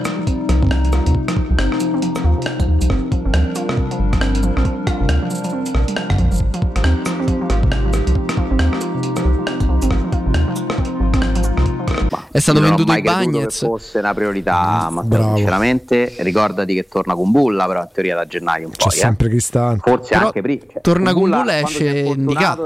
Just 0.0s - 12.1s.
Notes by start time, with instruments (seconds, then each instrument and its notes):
Already playing: ambient pad C3 G3 D#4
0.05 synth pluck F3, cross-stick, closed hi-hat, cabasa
0.19 synth pluck F3
0.27 synth pluck C4, kick, closed hi-hat
0.49 analog synth bass C2, synth pluck F3, cross-stick, closed hi-hat
0.63 synth pluck C4, kick
0.65 kick
0.67 kick
0.69 synth pluck F3, kick, cross-stick
0.85 closed hi-hat
0.93 synth pluck F4, cross-stick, cabasa
1.06 analog synth bass D#2, synth pluck C3, closed hi-hat
1.15 ambient pad F3, kick
1.28 synth pluck F3, cross-stick, closed hi-hat
1.37 synth pluck F3, kick
1.50 analog synth bass C2, synth pluck F3
1.59 analog synth bass G1, synth pluck C4, cross-stick, closed hi-hat
1.72 cross-stick
1.80 synth pluck F3, closed hi-hat, cabasa
1.94 synth pluck C4
2.02 synth pluck F3, closed hi-hat
2.16 cross-stick, cabasa
2.24 analog synth bass D#2, synth pluck F4
2.38 synth pluck C3
2.42 closed hi-hat
2.46 cross-stick
2.60 analog synth bass C2, synth pluck F3, kick, closed hi-hat
2.68 analog synth bass D#2, synth pluck F3
2.82 analog synth bass C2, synth pluck F3, closed hi-hat, cabasa
2.90 analog synth bass G1, ambient pad G3 D4 A#4, synth pluck C4, kick, cross-stick
3.12 synth pluck F3, kick, closed hi-hat
3.25 analog synth bass G1, synth pluck C4
3.34 analog synth bass D2, synth pluck F3, cross-stick, closed hi-hat
3.56 synth pluck F4, closed hi-hat, cabasa
3.69 synth pluck C3, cross-stick
3.77 kick
3.91 synth pluck F3, closed hi-hat
3.99 analog synth bass G1, synth pluck F3
4.13 synth pluck F3, kick, cross-stick, closed hi-hat
4.21 synth pluck C4, cross-stick
4.35 closed hi-hat
4.43 synth pluck F3, cabasa
4.57 analog synth bass A#1, synth pluck C4, cross-stick
4.65 synth pluck F3, kick, closed hi-hat
4.87 synth pluck F4, kick, cross-stick, closed hi-hat
5.01 analog synth bass G1, synth pluck C3
5.09 analog synth bass D2, cross-stick, closed hi-hat
5.23 synth pluck F3
5.31 synth pluck F3, cabasa
5.35 cabasa
5.38 cabasa
5.44 synth pluck F3, closed hi-hat, cabasa
5.50 synth pluck C4, cabasa
5.66 closed hi-hat, cabasa
5.75 analog synth bass A#1, synth pluck C3, cross-stick
5.88 synth pluck G3, closed hi-hat
5.96 synth pluck F3, cross-stick
6.10 analog synth bass G1, kick, cross-stick
6.12 kick
6.14 kick
6.16 synth pluck F3, kick
6.18 analog synth bass A#1, kick, closed hi-hat
6.22 kick
6.25 kick
6.29 analog synth bass G1, synth pluck F3, kick, cabasa
6.34 cabasa
6.36 cabasa
6.38 analog synth bass G#1, ambient pad G#3 D#4 G4, kick, cabasa
6.54 synth pluck F3, closed hi-hat
6.62 synth pluck F3, kick
6.76 analog synth bass G#1, synth pluck F3, cross-stick, closed hi-hat
6.84 analog synth bass D#2, synth pluck C4, cross-stick
7.06 synth pluck F3, cross-stick, closed hi-hat, cabasa
7.20 synth pluck C4
7.28 synth pluck F3, kick, closed hi-hat
7.41 synth pluck F3
7.50 analog synth bass G#1, synth pluck F4, cross-stick, closed hi-hat
7.63 synth pluck C3, kick
7.72 cross-stick
7.85 synth pluck F3
7.94 synth pluck F3, cross-stick, cabasa
8.07 analog synth bass C2, synth pluck F3, closed hi-hat
8.15 synth pluck C4, kick
8.29 cross-stick, closed hi-hat
8.37 synth pluck F3, kick
8.51 analog synth bass G#1, synth pluck C4
8.59 analog synth bass D#2, synth pluck F3, cross-stick, closed hi-hat
8.73 synth pluck F3, cross-stick
8.81 synth pluck F4, closed hi-hat, cabasa
8.95 synth pluck C3
9.03 closed hi-hat
9.17 synth pluck F3, cross-stick, cabasa
9.25 analog synth bass C2, synth pluck F3
9.38 synth pluck F3
9.47 synth pluck C4, cross-stick, closed hi-hat
9.60 analog synth bass G#1, kick, closed hi-hat
9.69 analog synth bass C2, synth pluck F3
9.82 analog synth bass G#1, synth pluck C4, closed hi-hat, cabasa
9.91 analog synth bass G#1, synth pluck F3, ambient pad F4, kick, cross-stick
10.04 synth pluck F3
10.12 synth pluck F4, kick, closed hi-hat
10.26 analog synth bass G#1, synth pluck C3
10.34 analog synth bass D#2, cross-stick, closed hi-hat
10.48 synth pluck F3
10.56 synth pluck F3, closed hi-hat, cabasa
10.70 synth pluck F3, cross-stick
10.78 synth pluck C4, kick
10.85 closed hi-hat
11.00 analog synth bass G#1, synth pluck F3
11.14 synth pluck C4, kick, cross-stick, closed hi-hat
11.22 synth pluck F3, cross-stick
11.35 synth pluck F3, closed hi-hat
11.44 synth pluck F4, cabasa
11.57 analog synth bass C2, synth pluck C3, cross-stick
11.66 kick, closed hi-hat
11.79 synth pluck F3
11.88 synth pluck F3, kick, cross-stick, closed hi-hat
11.91 cross-stick
11.94 cross-stick
11.98 analog synth bass G#1, synth pluck F3, cross-stick